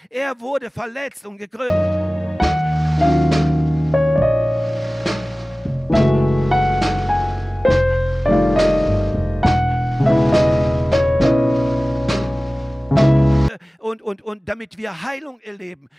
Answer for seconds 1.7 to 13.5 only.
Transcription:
1.70 2.38 F#2 medium
1.70 2.37 D#3 medium
1.70 2.42 D#3 medium
1.70 2.42 F#3 soft
1.70 2.41 G#3 soft
1.70 2.37 A#3 medium
1.70 2.42 C#4 medium
1.70 2.37 D#4 medium
1.70 2.42 D#4 soft
1.70 2.42 F#4 soft
1.70 2.37 C#5 medium
1.70 2.38 D#5 medium
1.70 2.40 F#5 medium
2.40 4.14 D#2 medium
2.40 2.97 F#5 medium
2.40 brush sweep soft
2.40 snare soft
2.98 5.92 D#3 soft
2.98 3.92 F5 medium
3.02 5.94 F#3 soft
3.02 5.96 C#4 soft
3.08 5.97 F4 soft
3.31 snare soft
3.31 hi-hat pedal soft
3.94 4.16 C#5 medium
4.15 5.62 A#1 medium
4.15 4.19 D5 medium
4.20 5.64 D#5 medium
4.20 brush sweep soft
5.06 snare soft
5.06 hi-hat pedal medium
5.65 5.92 F1 medium
5.90 7.64 F#1 medium
5.90 7.67 E3 soft
5.90 7.68 G#3 soft
5.90 6.54 E5 medium
5.95 7.70 A3 soft
5.95 brush sweep soft
5.95 snare soft
6.00 7.72 F#4 medium
6.51 7.12 F#5 medium
6.82 snare soft
6.82 hi-hat pedal soft
7.09 7.70 G#5 medium
7.65 8.81 F1 medium
7.65 8.28 C5 medium
7.70 brush sweep soft
7.70 snare soft
8.26 9.44 D#3 medium
8.26 9.44 G3 soft
8.26 8.56 D5 medium
8.30 9.45 A3 soft
8.30 9.46 F4 medium
8.56 9.47 D#5 medium
8.56 snare soft
8.56 hi-hat pedal soft
8.86 9.13 G1 medium
9.14 9.42 F1 medium
9.43 11.16 E1 medium
9.43 9.99 F#5 medium
9.43 brush sweep soft
9.43 snare soft
10.00 12.89 C#3 soft
10.00 12.93 G#3 soft
10.06 11.19 B3 soft
10.06 10.34 E5 medium
10.10 11.21 E4 medium
10.33 10.88 D#5 medium
10.33 snare soft
10.33 hi-hat pedal medium
10.92 11.21 C#5 medium
10.92 snare soft
11.20 12.91 B1 medium
11.20 12.96 B3 soft
11.20 12.96 C#4 soft
11.20 12.97 E4 soft
11.20 12.65 D#5 medium
11.20 brush sweep soft
11.20 snare soft
12.08 snare soft
12.08 hi-hat pedal medium
12.91 13.48 C#3 medium
12.91 13.48 G#3 soft
12.96 13.48 C#2 medium
12.96 13.48 B3 soft
12.96 13.48 E5 medium
12.96 brush sweep soft
12.96 snare soft
13.02 13.48 E4 medium

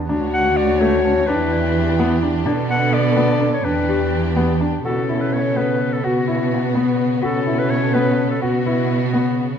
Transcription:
0.00 0.11 E2 medium
0.09 1.29 D2 medium
0.09 1.27 D3 medium
0.09 0.40 D4 medium
0.09 1.27 F#4 medium
0.09 1.24 F#4 loud
0.09 1.27 C#5 medium
0.33 0.58 F#5 loud
0.57 0.81 D5 medium
0.79 0.96 A3 medium
0.79 1.28 C#5 medium
1.04 1.20 C#4 medium
1.04 1.48 A5 medium
1.27 2.48 E2 medium
1.27 2.44 E3 medium
1.27 2.45 D4 medium
1.27 1.59 D4 medium
1.27 2.42 E4 loud
1.27 2.45 G4 medium
1.27 2.22 B4 medium
1.52 2.45 D5 medium
1.99 2.14 B3 medium
2.23 2.38 D4 medium
2.46 3.65 B2 medium
2.46 3.63 D3 medium
2.46 3.63 B3 medium
2.46 2.76 D4 medium
2.46 3.60 D4 medium
2.46 3.63 A4 medium
2.46 3.53 D5 medium
2.70 2.95 F#5 medium
2.92 3.83 A4 medium
2.92 3.52 D5 medium
3.17 3.32 B3 medium
3.40 3.56 D4 medium
3.40 3.84 B4 medium
3.53 3.66 C#5 medium
3.63 4.82 E2 medium
3.63 4.83 E3 medium
3.63 4.55 D4 medium
3.63 4.83 D4 medium
3.63 3.95 D4 medium
3.63 4.83 G4 medium
3.63 4.36 B4 medium
3.89 4.97 G4 medium
4.36 4.52 B3 medium
4.61 4.76 D4 medium
4.84 6.04 B2 medium
4.84 8.38 C#3 medium
4.84 9.59 B3 medium
4.84 6.05 C#4 loud
4.84 5.93 E4 soft
4.84 5.00 F#4 medium
4.84 5.22 A4 medium
4.84 6.03 A4 medium
5.09 5.39 E4 medium
5.21 5.35 B4 medium
5.33 5.58 C#5 medium
5.56 5.87 B3 medium
5.56 5.94 B4 medium
5.81 6.25 B4 soft
5.93 6.06 A4 medium
6.03 7.23 B2 medium
6.03 7.24 B3 medium
6.03 6.19 F#4 medium
6.03 6.99 F#4 medium
6.03 7.22 F#4 medium
6.28 6.58 E4 medium
6.75 7.05 B3 medium
7.22 8.41 B2 medium
7.22 8.42 C#4 loud
7.22 8.30 F#4 medium
7.22 7.38 F#4 medium
7.22 8.40 A4 medium
7.22 7.60 A4 medium
7.46 7.77 E4 medium
7.58 7.72 B4 medium
7.70 7.95 C#5 medium
7.94 8.25 B3 medium
7.94 8.30 B4 medium
8.30 8.41 A4 medium
8.41 9.59 B2 medium
8.41 9.59 C#3 medium
8.41 9.37 B3 medium
8.41 8.57 F#4 medium
8.41 9.59 F#4 medium
8.41 9.34 F#4 medium
8.66 8.97 E4 medium
8.66 9.59 B4 medium
9.13 9.44 B3 medium

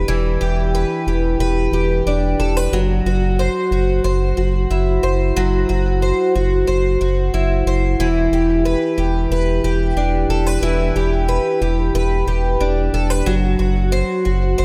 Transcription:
0.00 2.06 D4 medium
0.00 0.40 G4 medium
0.00 0.74 B4 medium
0.08 0.37 E1 loud
0.08 2.73 E3 medium
0.41 0.85 E1 loud
0.41 1.07 G4 soft
0.75 1.39 B4 medium
1.07 1.36 E1 medium
1.07 1.72 G4 soft
1.39 1.69 E1 loud
1.39 2.39 B4 medium
1.72 2.02 E1 medium
1.72 2.79 G4 medium
2.06 2.35 E1 medium
2.06 2.79 D4 medium
2.39 2.68 E1 medium
2.39 2.57 A4 medium
2.57 2.79 B4 medium
2.73 3.01 F#1 loud
2.73 5.35 F#3 medium
3.06 3.49 F#1 medium
3.06 3.71 F#4 medium
3.39 4.03 C5 medium
3.71 4.00 F#1 medium
3.71 4.36 F#4 soft
4.04 4.33 F#1 loud
4.04 5.02 C5 medium
4.37 4.66 F#1 medium
4.37 5.68 F#4 medium
4.71 4.99 F#1 medium
4.71 7.33 E4 medium
5.03 5.32 F#1 medium
5.03 6.01 C5 medium
5.36 5.65 F#1 loud
5.36 7.99 F#3 medium
5.69 6.13 F#1 medium
5.69 6.34 F#4 medium
6.02 6.66 C5 medium
6.35 6.64 F#1 loud
6.35 7.00 F#4 medium
6.67 6.97 F#1 loud
6.67 7.66 C5 medium
7.01 7.30 F#1 medium
7.01 8.06 F#4 soft
7.34 7.63 F#1 medium
7.34 9.96 E4 medium
7.66 7.95 F#1 medium
7.66 8.06 C5 medium
8.00 8.28 E1 loud
8.00 10.62 E3 medium
8.32 8.75 E1 medium
8.32 8.97 G4 medium
8.65 9.30 B4 medium
8.98 9.27 E1 medium
8.98 9.63 G4 soft
9.31 9.60 E1 loud
9.31 10.30 B4 medium
9.64 9.93 E1 medium
9.64 10.95 G4 soft
9.96 10.26 E1 medium
9.96 12.59 D4 medium
10.29 10.58 E1 medium
10.29 10.47 A4 medium
10.47 11.27 B4 soft
10.62 10.92 E1 loud
10.62 13.26 E3 medium
10.96 11.39 E1 loud
10.96 11.60 G4 medium
11.29 11.94 B4 medium
11.62 11.91 E1 medium
11.62 12.26 G4 medium
11.95 12.24 E1 loud
11.95 12.93 B4 medium
12.27 12.57 E1 medium
12.27 13.33 G4 medium
12.60 12.90 E1 medium
12.60 13.33 D4 medium
12.94 13.23 E1 loud
12.94 13.10 A4 medium
13.10 13.33 B4 medium
13.26 13.56 F#1 loud
13.26 14.65 F#3 medium
13.59 14.03 F#1 medium
13.59 14.25 F#4 soft
13.92 14.57 C5 medium
14.25 14.55 F#1 medium
14.25 14.65 F#4 medium
14.58 14.65 F#1 loud
14.58 14.65 C5 medium

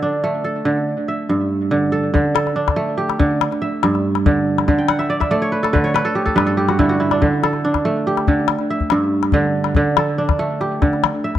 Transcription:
0.00 0.64 D3 medium
0.00 1.70 D4 medium
0.00 0.44 A4 medium
0.24 2.23 A3 medium
0.44 1.76 A4 medium
0.65 0.92 D3 medium
1.08 2.12 E5 medium
1.29 2.19 G2 medium
1.71 2.12 D3 medium
1.92 2.34 A4 medium
2.14 3.18 D3 medium
2.14 calabash thump medium
2.14 calabash click soft
2.35 3.66 A4 medium
2.35 calabash click medium
2.47 calabash click soft
2.56 4.24 D4 medium
2.68 calabash thump soft
2.68 calabash click soft
2.76 4.76 A3 medium
2.98 4.39 G4 medium
3.10 calabash click soft
3.19 3.46 D3 medium
3.19 calabash thump medium
3.41 calabash click medium
3.52 calabash click soft
3.62 4.65 E5 medium
3.83 4.73 G2 medium
3.83 calabash click medium
3.95 calabash click soft
4.15 calabash click soft
4.26 4.67 D3 medium
4.26 calabash thump medium
4.58 calabash click soft
4.68 5.72 D3 medium
4.68 calabash thump medium
4.68 calabash click soft
4.78 5.71 G5 medium
4.88 5.85 F#5 medium
4.88 calabash click medium
4.99 5.20 E5 medium
4.99 calabash click soft
5.10 5.31 D5 medium
5.20 6.24 E5 medium
5.20 calabash thump soft
5.20 calabash click soft
5.31 7.31 A3 medium
5.31 5.90 D5 medium
5.42 5.79 C#5 medium
5.52 5.73 B4 medium
5.63 6.04 A4 medium
5.63 calabash click soft
5.73 6.00 D3 medium
5.73 5.94 B4 medium
5.73 calabash thump medium
5.84 6.85 C#5 medium
5.94 6.35 B4 medium
5.94 calabash click medium
6.05 6.25 A4 medium
6.15 6.57 G4 medium
6.26 6.46 A4 medium
6.26 calabash thump soft
6.36 7.27 G2 medium
6.36 7.59 B4 medium
6.36 calabash click medium
6.47 7.43 A4 medium
6.47 calabash click soft
6.57 6.95 G4 medium
6.69 6.89 F#4 medium
6.69 calabash click soft
6.79 7.21 D3 medium
6.79 6.99 E4 medium
6.79 calabash thump medium
6.89 8.13 F#4 medium
7.00 8.57 E4 medium
7.11 7.64 D4 medium
7.11 calabash click soft
7.22 8.27 D3 medium
7.22 calabash thump medium
7.22 calabash click soft
7.43 8.75 A4 medium
7.43 calabash click medium
7.53 calabash click soft
7.65 9.33 D4 medium
7.74 calabash thump soft
7.74 calabash click soft
7.85 9.85 A3 medium
8.07 9.48 G4 medium
8.17 calabash click soft
8.28 8.54 D3 medium
8.28 calabash thump medium
8.48 calabash click medium
8.59 calabash click soft
8.70 9.74 E5 medium
8.80 calabash thump soft
8.90 9.81 G2 medium
8.90 calabash click medium
9.23 calabash click soft
9.32 9.75 D3 medium
9.32 calabash thump medium
9.64 calabash click soft
9.75 10.81 D3 medium
9.75 calabash thump medium
9.97 11.29 A4 medium
9.97 calabash click medium
10.18 11.38 D4 medium
10.29 calabash thump medium
10.29 calabash click medium
10.39 11.38 A3 medium
10.61 11.38 G4 medium
10.61 calabash click soft
10.82 11.09 D3 medium
10.82 calabash thump medium
10.82 calabash click soft
10.93 calabash click soft
11.04 calabash click medium
11.24 11.38 E5 medium

